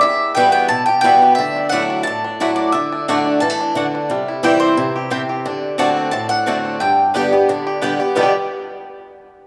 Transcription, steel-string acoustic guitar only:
\new Staff \with { instrumentName = "Steel-string acoustic guitar" } { \clef bass \time 4/4 \key g \major \tempo 4 = 177 << { r4 <e g b fis'>4 r4 <e g b fis'>8 <b fis'>8 | r4 <fis a e' fis'>4 r4 <fis a e' fis'>4 | r4 <d a d' fis'>4 r2 | r4 <e g c' e'>4 r2 |
r4 <d a c' fis'>4 r4 <d a c' fis'>4 | r4 <d g b g'>8 <b g'>8 r4 <d g b g'>8 <b g'>8 | <g, b, d g b g'>8 r2. r8 | } \\ { e,2 b,2 | d2 a,2 | d2 e4 d4 | c2 c4 c4 |
d2 a,2 | g,2 d2 | r1 | } >> }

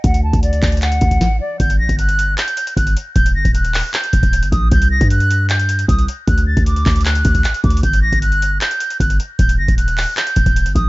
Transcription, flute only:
\new Staff \with { instrumentName = "Flute" } { \time 4/4 \key d \phrygian \tempo 4 = 154 fis''8 a''8 d''4 fis''4. d''8 | g'''8 bes'''8 fis'''4 g'''4 fis'''8 r8 | g'''8 bes'''8 fis'''4 g'''4. ees'''8 | g'''8 bes'''8 fis'''4 g'''4 ees'''8 r8 |
fis'''8 a'''8 d'''4 fis'''4. d'''8 | g'''8 bes'''8 fis'''4 g'''4 fis'''8 r8 | g'''8 bes'''8 fis'''4 g'''4. ees'''8 | }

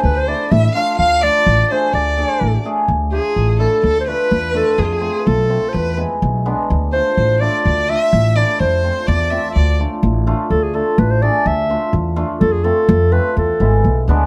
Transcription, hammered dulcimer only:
\new Staff \with { instrumentName = "Hammered dulcimer" } { \time 2/4 \tempo 4 = 126 r8 <a d' e'>16 r8. <a d' f'>16 r16 | r8 <a d' f'>16 r8. <a d' gis'>16 r16 | r8 <a d' gis'>16 r8. <a d' gis'>16 r16 | r8 <a d' f'>16 r8. <a d' e'>16 r16 |
r8 <a d' f'>16 r8. <a d' f'>16 r16 | r8 <a c' f'>16 r8. <a c' f'>16 r16 | r8 <gis b e'>16 r8. <gis b d'>16 r16 | r8 <a d' f'>16 r8. <a d' f'>16 r16 |
r8 <a d' f'>16 r8. <a d' e'>16 r16 | r8 <a c' f'>16 r8. <a c' f'>16 r16 | r8 <a d' f'>16 r8. <a d' f'>16 r16 | r8 <a d' f'>16 r8. <a d' gis'>16 r16 |
r8 <a d' f'>16 r8. <a d' f'>16 r16 | r8 <a c' f'>16 r8. <a c' f'>16 r16 | r8 <gis b e'>16 r8. <gis b d'>16 r16 | }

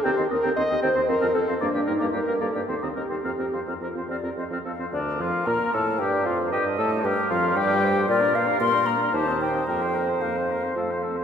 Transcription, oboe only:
\new Staff \with { instrumentName = "Oboe" } { \time 3/4 \key bes \major \tempo 4 = 112 g''16 c''16 ees''16 g''16 c''16 ees''16 g''16 c''16 c''16 f''16 a'16 c''16 | d''16 g'16 bes'16 d''16 g'16 bes'16 d''16 g'16 c''16 ees''16 bes'16 c''16 | f''16 bes'16 c''16 f''16 bes'16 c''16 f''16 bes'16 c''16 f''16 a'16 c''16 | d'8 f'8 bes'8 a'8 g'8 f'8 |
g'8 a'8 g'8 f'8 g'4 | f'16 bes'16 f'16 bes'16 f'16 bes'16 f'16 bes'16 g'16 ees'16 g'16 ees'16 | bes'16 c''16 bes'16 c''16 bes'16 c''16 bes'16 c''16 a'16 c''16 a'16 c''16 | }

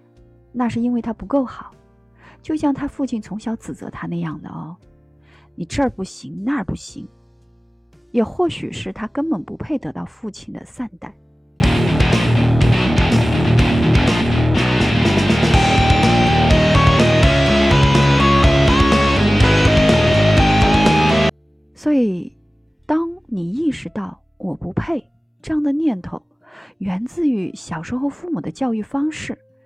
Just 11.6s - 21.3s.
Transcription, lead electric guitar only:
\new Staff \with { instrumentName = "Lead electric guitar" } { \time 4/4 \tempo 4 = 124 r1 | r1 | g''2 ees''8 des''8 ees''8 fes''8~ | fes''8 ces''4 des''8 fes''8 des''4 r8 |
ces''8 ees''4. g''8 aes''4 fes''8 | }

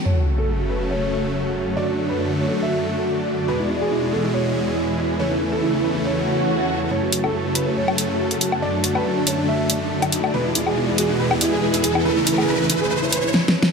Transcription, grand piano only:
\new Staff \with { instrumentName = "Grand piano" } { \time 4/4 \key fis \minor \tempo 4 = 140 cis''16 fis'16 fis'16 a'16 fis'16 fis'16 b'16 fis'16 cis''4.~ cis''16 r16 | d''16 d'16 d'16 b'16 d'16 d'16 cis''16 d'16 e''4.~ e''16 r16 | b'16 e'16 e'16 gis'16 e'16 e'16 a'16 e'16 cis''4.~ cis''16 r16 | cis''16 e'16 e'16 a'16 e'16 e'16 b'16 e'16 cis''4.~ cis''16 r16 |
cis''16 fis'16 fis'16 a'16 fis'16 fis'16 b'16 fis'16 cis''4.~ cis''16 r16 | d''16 d'16 d'16 b'16 d'16 d'16 cis''16 d'16 e''4.~ e''16 r16 | b'16 e'16 e'16 gis'16 e'16 e'16 gis'16 e'16 b'16 e'16 e'16 gis'16 e'16 e'16 gis'16 e'16 | b'16 e'16 e'16 gis'16 b'16 e'16 e'16 gis'16 b'16 e'16 b'16 e'16 r4 | }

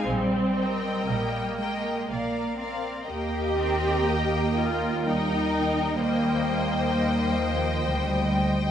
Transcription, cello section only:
\new Staff \with { instrumentName = "Cello section" } { \clef bass \time 3/4 \key ees \major \tempo 4 = 62 g4 g8 aes8 bes8 c'8 | bes8 c'8 bes4 g4~ | g4 g8 f8 g4 | }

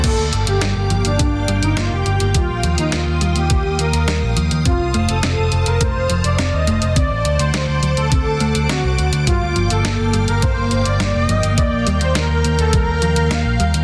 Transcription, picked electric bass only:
\new Staff \with { instrumentName = "Picked electric bass" } { \clef bass \time 4/4 \key g \minor \tempo 4 = 104 g,,16 d,16 g,,16 g,,16 g,,16 g,,16 g,,16 g,,16 g,,16 g,,16 g,,16 g,,16 g,,16 f,,16 g,,16 g,,16 | ees,16 bes,,16 ees,16 ees,16 ees,16 ees,16 ees,16 ees,16 ees,16 ees,16 ees,16 ees,16 ees,16 bes,,16 ees,16 ees,16 | f,,16 c,16 f,,16 f,,16 f,,16 f,,16 f,,16 f,,16 f,,16 f,,16 f,,16 f,,16 f,,16 ees,16 f,,16 f,,16 | d,16 a,,16 d,16 d,16 d,16 d,16 d,16 d,16 d,16 d,16 d,16 d,16 d,16 c,16 d,16 d,16 |
g,,16 d,16 g,,16 g,,16 g,,16 g,,16 g,,16 g,,16 g,,16 g,,16 g,,16 g,,16 g,,16 f,,16 g,,16 g,,16 | ees,16 bes,,16 ees,16 ees,16 ees,16 ees,16 ees,16 ees,16 ees,16 ees,16 ees,16 ees,16 ees,16 bes,,16 ees,16 ees,16 | }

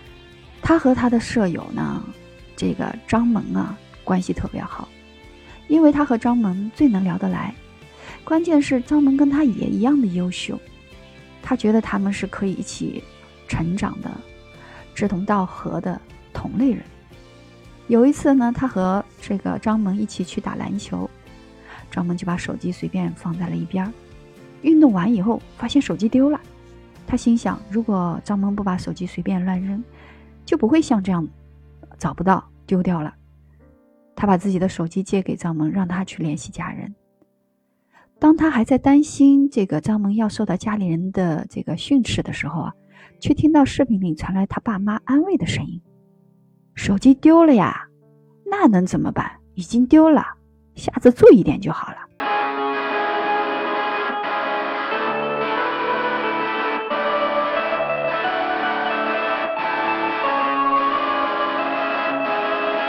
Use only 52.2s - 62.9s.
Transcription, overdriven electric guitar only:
\new Staff \with { instrumentName = "Overdriven electric guitar" } { \time 4/4 \key cis \phrygian \tempo 4 = 90 <cis gis cis' e' gis'>8. <cis' e' gis'>16 <cis gis cis' e' gis'>8 <gis cis' e' gis'>8. <cis' e' gis'>16 <gis cis' e' gis'>8 <cis gis cis' e' gis'>16 <cis' e' gis'>8 <cis' e' gis'>16 | <d, a, d a e'>8. <d a e'>16 <d, a, d a e'>8 <a, d a e'>8. <d a e'>16 <a, d a e'>8 <d, a, d a e'>16 <d a e'>8 <d a e'>16 | <d, a, d a e'>8. <d a e'>16 <d, a, d a e'>8 <a, d a e'>8. <d a e'>16 <a, d a e'>8 <d, a, d a e'>16 <d a e'>8 <d a e'>16 | <cis gis cis' e' gis'>8. <cis' e' gis'>16 <cis gis cis' e' gis'>8 <gis cis' e' gis'>8. <cis' e' gis'>16 <gis cis' e' gis'>8 <cis gis cis' e' gis'>16 <cis' e' gis'>8 <cis' e' gis'>16 | }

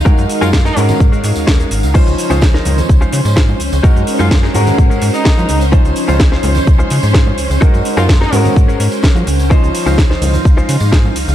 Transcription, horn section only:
\new Staff \with { instrumentName = "Horn section" } { \time 4/4 \key des \major \tempo 4 = 127 r8. f'16 f'16 ees'16 r2 r8 | r1 | r8. f'16 f'16 r4. ees'4 r16 | r1 |
r8. f'16 f'16 ees'16 r2 r8 | r1 | }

